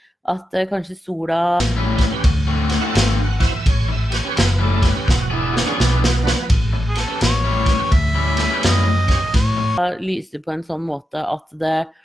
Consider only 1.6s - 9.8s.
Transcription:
Already playing: fingered electric bass A1
1.77 overdriven electric guitar A2 G3 C#4 E4
1.97 tonewheel organ G4 B4, kick, snare, ride
2.11 tonewheel organ C#4 G4 B4
2.24 fingered electric bass D2, muted overdriven electric guitar stroke, kick, ride
2.47 overdriven electric guitar D3 A3 C4 F#4
2.69 tonewheel organ F#4 C5, snare, ride
2.74 tonewheel organ F#5
2.81 overdriven electric guitar D3 A3 C4 F#4, tonewheel organ E4 F#4 A4
2.95 fingered electric bass G#1, overdriven electric guitar D3 A3 C4 F#4, snare, ride
3.18 tonewheel organ F#5, muted overdriven electric guitar stroke
3.39 tonewheel organ E4 F#4 C5, kick, snare, ride
3.44 tonewheel organ E5
3.66 fingered electric bass A1, tonewheel organ C#5, kick, ride
3.88 tonewheel organ E5, muted overdriven electric guitar stroke
4.10 tonewheel organ G4 B4, snare, ride
4.15 tonewheel organ C#5
4.24 tonewheel organ C#4 G4 B4
4.37 fingered electric bass F#1, tonewheel organ B4, muted overdriven electric guitar stroke, snare, ride
4.59 overdriven electric guitar A2 G3 C#4 E4
4.63 tonewheel organ A4
4.82 tonewheel organ G4 A4 B4, kick, snare, ride
4.95 tonewheel organ C#4 G4 B4
5.08 fingered electric bass E1, tonewheel organ F#4, muted overdriven electric guitar stroke, kick, snare
5.30 overdriven electric guitar E3 B3 D4 G#4, tonewheel organ E4
5.53 tonewheel organ F#4 G#4, snare
5.57 tonewheel organ C#4
5.66 overdriven electric guitar E3 B3 D4 G#4, tonewheel organ D4 F#4 G#4
5.79 fingered electric bass B1, overdriven electric guitar E3 B3 D4 G#4, tonewheel organ B3, snare
6.02 muted overdriven electric guitar stroke, snare
6.23 tonewheel organ D4 F#4 B4
6.27 snare
6.50 fingered electric bass A1, kick, ride
6.73 muted overdriven electric guitar stroke
6.89 harmonica G#4
6.95 tonewheel organ G4 B4, harmonica A4, snare, ride
7.07 tonewheel organ C#4 G4 B4
7.21 fingered electric bass A1, harmonica C#5, muted overdriven electric guitar stroke, snare, ride
7.44 overdriven electric guitar A2 G3 C#4 E4
7.65 tonewheel organ G4 B4, kick, snare, ride
7.78 tonewheel organ C#4 G4 B4
7.92 fingered electric bass D2, harmonica E5, muted overdriven electric guitar stroke, kick, ride
8.15 overdriven electric guitar A2 G3 C#4 E4
8.36 tonewheel organ G4 A4, snare, ride
8.49 overdriven electric guitar A2 G3 C#4 E4, tonewheel organ C#4 G4 B4
8.63 fingered electric bass F#2, overdriven electric guitar A2 G3 C#4 E4, harmonica D#5, snare, ride
8.86 muted overdriven electric guitar stroke
9.07 tonewheel organ C#4 G4 C#5, kick, snare, ride
9.34 fingered electric bass A2, harmonica C#5, kick, snare, ride
9.57 muted overdriven electric guitar stroke

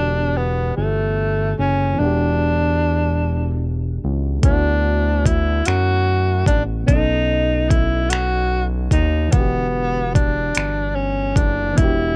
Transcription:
Already playing: analog synth bass E1, reed electric piano D3 E3 B3 F#4 G4, tenor saxophone D4
0.37 tenor saxophone B3
0.77 analog synth bass G1, tenor saxophone A3
1.59 analog synth bass F#1, tenor saxophone C#4
1.93 reed electric piano E3 B3
1.99 analog synth bass E1, tenor saxophone D4, reed electric piano D4 F#4
2.05 reed electric piano G4
4.04 analog synth bass C#2
4.39 reed electric piano D3 A3
4.43 analog synth bass D2, reed electric piano B3, tenor saxophone D4, kick, closed hi-hat
4.48 reed electric piano E4 F#4
5.26 tenor saxophone E4, kick, closed hi-hat
5.65 analog synth bass F#2, tenor saxophone F#4, finger snap, closed hi-hat
6.46 analog synth bass A1, tenor saxophone D4, kick, closed hi-hat
6.84 reed electric piano B2 B3, tenor saxophone D#4
6.88 analog synth bass B1, reed electric piano C#4, kick, closed hi-hat
6.93 reed electric piano A4 D#5
7.69 tenor saxophone E4, kick, closed hi-hat
8.10 tenor saxophone F#4, finger snap, closed hi-hat
8.91 analog synth bass D#2, tenor saxophone D#4, kick, closed hi-hat
9.28 reed electric piano E3 B3, tenor saxophone B3
9.32 analog synth bass E1, reed electric piano D3, kick, closed hi-hat
9.37 reed electric piano F#4 G4
10.15 tenor saxophone D4, kick, closed hi-hat
10.55 analog synth bass G1, finger snap, closed hi-hat
10.96 tenor saxophone C#4
11.36 analog synth bass F#1, tenor saxophone D4, kick, closed hi-hat
11.73 reed electric piano E3 B3
11.77 analog synth bass E1, reed electric piano D4, tenor saxophone E4, kick, closed hi-hat
11.81 reed electric piano F#4 G4

